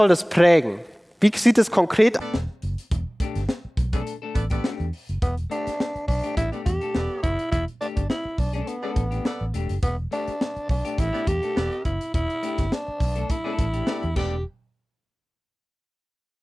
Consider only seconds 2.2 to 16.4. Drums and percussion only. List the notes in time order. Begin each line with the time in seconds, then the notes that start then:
2.20 closed hi-hat
2.34 snare
2.62 closed hi-hat
2.78 closed hi-hat
2.91 kick, closed hi-hat
3.20 kick, closed hi-hat
3.35 snare, closed hi-hat
3.49 snare
3.77 kick, closed hi-hat
3.93 kick, closed hi-hat
4.07 closed hi-hat
4.35 kick, closed hi-hat
4.50 kick, closed hi-hat
4.64 snare
4.80 closed hi-hat
4.93 open hi-hat
5.09 closed hi-hat
5.22 kick, closed hi-hat
5.37 closed hi-hat
5.51 closed hi-hat
5.67 snare, closed hi-hat
5.80 snare
5.96 closed hi-hat
6.08 kick, open hi-hat
6.24 closed hi-hat
6.37 kick, closed hi-hat
6.53 closed hi-hat
6.66 kick, closed hi-hat
6.81 closed hi-hat
6.95 snare
7.24 kick, closed hi-hat
7.39 closed hi-hat
7.52 kick, closed hi-hat
7.68 closed hi-hat
7.82 closed hi-hat
7.97 kick, closed hi-hat
8.10 snare
8.38 kick, open hi-hat
8.53 closed hi-hat
8.67 closed hi-hat
8.96 kick, closed hi-hat
9.12 closed hi-hat
9.25 snare
9.54 closed hi-hat
9.69 closed hi-hat
9.83 kick, closed hi-hat
10.12 closed hi-hat
10.28 closed hi-hat
10.41 snare
10.57 closed hi-hat
10.69 kick, open hi-hat
10.85 closed hi-hat
10.98 kick, closed hi-hat
11.15 closed hi-hat
11.27 kick, closed hi-hat
11.43 closed hi-hat
11.57 snare
11.72 closed hi-hat
11.85 kick, closed hi-hat
12.01 closed hi-hat
12.14 kick, closed hi-hat
12.30 closed hi-hat
12.43 closed hi-hat
12.58 kick, snare, closed hi-hat
12.72 snare
13.00 kick, open hi-hat
13.16 closed hi-hat
13.30 kick, closed hi-hat
13.59 kick, closed hi-hat
13.74 closed hi-hat
13.87 snare
14.03 closed hi-hat
14.16 kick, crash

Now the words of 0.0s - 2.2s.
soll das prägen? Wie sieht es konkret